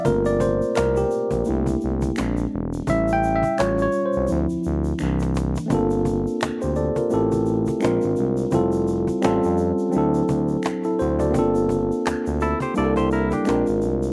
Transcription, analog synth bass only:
X:1
M:4/4
L:1/16
Q:"Swing 16ths" 1/4=85
K:Gdor
V:1 name="Analog synth bass" clef=bass
G,,,4 C,,2 z B,,, C,,2 C,,2 B,,,2 E,,,2 | A,,,4 A,,,2 z ^B,,, D,, D,, D,,2 C,,4 | G,,,4 D,, D,,2 z A,,,4 B,,, _A,,, C,,2 | F,,,4 A,,, ^E,,2 z D,,2 D,,2 z2 D,,2 |
G,,,4 D,, D,,2 z C,,4 B,,, _A,,, C,,2 |]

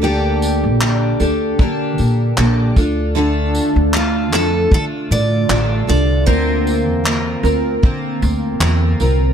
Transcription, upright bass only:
X:1
M:4/4
L:1/16
Q:"Swing 16ths" 1/4=77
K:Dm
V:1 name="Upright bass" clef=bass
D,,3 B,,,3 D,,2 D,2 B,,2 B,,,2 D,,2- | D,,3 D,,3 F,,2 D,2 A,,2 A,,,2 C,,2 | D,,3 E,,3 D,,2 D,2 D,,2 E,,2 C,,2 |]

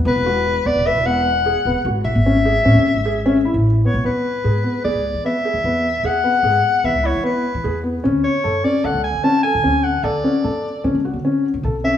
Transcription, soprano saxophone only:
X:1
M:5/4
L:1/8
Q:1/4=150
K:Emix
V:1 name="Soprano saxophone"
B3 d e f4 z | e8 z c | B4 d2 e4 | f4 e c B3 z |
z c2 d f g a g2 f | d4 z4 z e |]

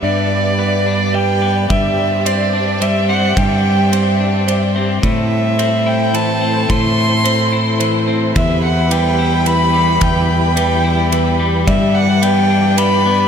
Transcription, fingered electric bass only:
X:1
M:3/4
L:1/8
Q:1/4=108
K:Em
V:1 name="Fingered electric bass" clef=bass
G,,6 | G,,6 | G,,6 | A,,6 |
A,,6 | E,,6 | E,,6 | G,,6 |]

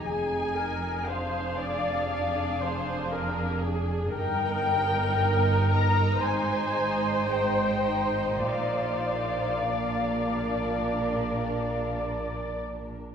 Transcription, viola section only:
X:1
M:4/4
L:1/8
Q:1/4=57
K:Bbmix
V:1 name="Viola section"
A B c d d c B A | B4 c4 | d6- d z |]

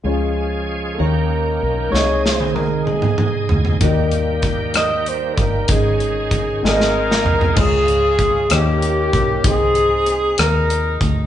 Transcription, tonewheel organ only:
X:1
M:6/8
L:1/8
Q:3/8=64
K:Db
V:1 name="Tonewheel organ"
[F,A,DA]3 [E,B,DG=G]3 | [C,A,EA]6 | [E,=G,B,_G=G]6 | [E,A,D=GA]3 [E,A,CA]3 |
z6 | z6 |]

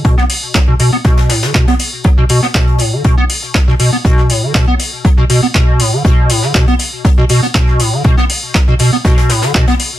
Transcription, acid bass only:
X:1
M:4/4
L:1/16
Q:1/4=120
K:Bm
V:1 name="Acid bass" clef=bass
B,, B, z2 F, B,, B,, B, B,,2 A,, D, B,, B, z2 | F, B,, B,, B, B,,2 A,, D, B,, B, z2 F, B,, B,, B, | B,,2 A,, D, B,, B, z2 F, B,, B,, B, B,,2 A,, D, | B,,2 A,, D, B,, B, z2 F, B,, B,, B, B,,2 A,, D, |
B,, B, z2 F, B,, B,, B, B,,2 A,, D, B,, B, z2 |]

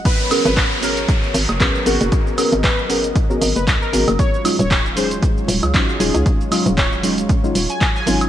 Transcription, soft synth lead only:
X:1
M:4/4
L:1/16
Q:"Swing 16ths" 1/4=116
K:G#m
V:1 name="Soft synth lead"
B2 z B2 z A z6 z F2 | z4 B z6 B z A2 z | c2 z c2 z ^B z6 z G2 | z4 c z6 g z g2 z |]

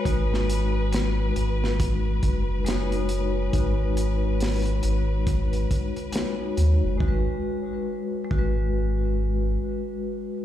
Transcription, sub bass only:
X:1
M:4/4
L:1/16
Q:"Swing 16ths" 1/4=69
K:G#m
V:1 name="Sub bass" clef=bass
G,,,6 G,,,4 F,,,6 | G,,,6 G,,,4 z4 D,, F,,, | G,,, z4 z G,,,6 z4 |]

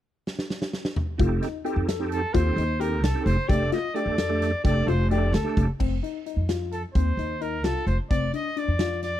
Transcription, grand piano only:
X:1
M:5/8
L:1/8
Q:1/4=130
K:Fmix
V:1 name="Grand piano"
z4 z | F E G A2 | F E G A2 | G F G A2 |
G F G A2 | C E E F2 | C E E F2 | C D D F2 |]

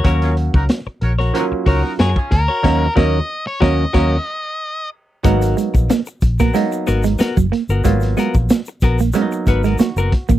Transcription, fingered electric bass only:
X:1
M:4/4
L:1/16
Q:1/4=92
K:Abdor
V:1 name="Fingered electric bass" clef=bass
E,,3 D,, z2 B,,,2 z2 D,, z G,, z =D,, z | E,,2 E,,2 z2 E,,2 E,,2 z6 | A,,,2 z B,,, z2 B,,,2 z2 A,,,2 z G,,, z =G,,, | A,,,2 z B,,, z2 B,,,2 z2 A,,,2 z G,,, z =A,,, |]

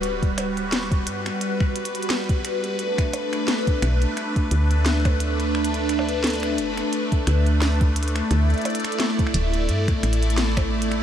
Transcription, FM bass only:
X:1
M:4/4
L:1/8
Q:"Swing 16ths" 1/4=87
K:Bphr
V:1 name="FM bass" clef=bass
D,,,3 G,, z4 | z3 B,,, z D,,3- | D,,3 F,,, z D,,3 | D,, z2 D,,, G,, A,,,3 |]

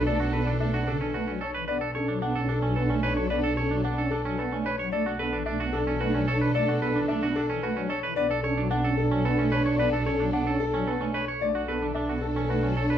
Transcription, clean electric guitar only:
X:1
M:3/4
L:1/16
Q:1/4=111
K:Bm
V:1 name="Clean electric guitar"
A F B D D F D C F C A B | B A c D D A D C A C B c | B A c D D A D C A C B c | A F B D D F D C F C A B |
A F B D D F D C F C A B | B A c D D A z C A C B c | B A c D D A z C A C B c | z F B D D F z C F C A B |]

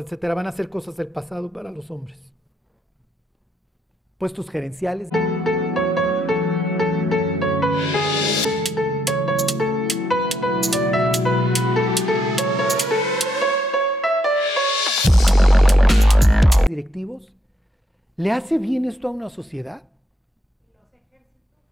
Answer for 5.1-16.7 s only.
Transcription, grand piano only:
X:1
M:4/4
L:1/16
Q:"Swing 16ths" 1/4=145
K:F#m
V:1 name="Grand piano"
A2 z A2 z c z c2 z A4 z | A2 z A2 z c z B2 z G4 z | A2 z A2 z c z c2 z A4 z | B2 z B2 z d z e2 z B4 z |
A2 z A2 z c z c2 z A4 z | c2 z c2 z e z d2 z c4 z | z16 |]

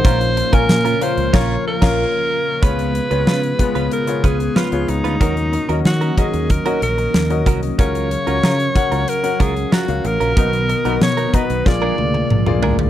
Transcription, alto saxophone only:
X:1
M:4/4
L:1/16
Q:1/4=93
K:Bbm
V:1 name="Alto saxophone"
c3 B3 c2 d2 B6 | [K:Dbmix] c8 B2 A2 F2 E2- | E4 G2 A2 B2 B4 z2 | d8 B2 A2 G2 B2- |
B4 d2 =B2 =d6 z2 |]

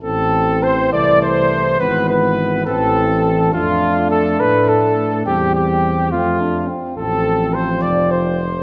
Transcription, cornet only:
X:1
M:6/8
L:1/8
Q:3/8=70
K:Am
V:1 name="Cornet"
A2 c d c2 | B B2 A3 | F2 A B A2 | G G2 F2 z |
[K:F] A2 c d c2 |]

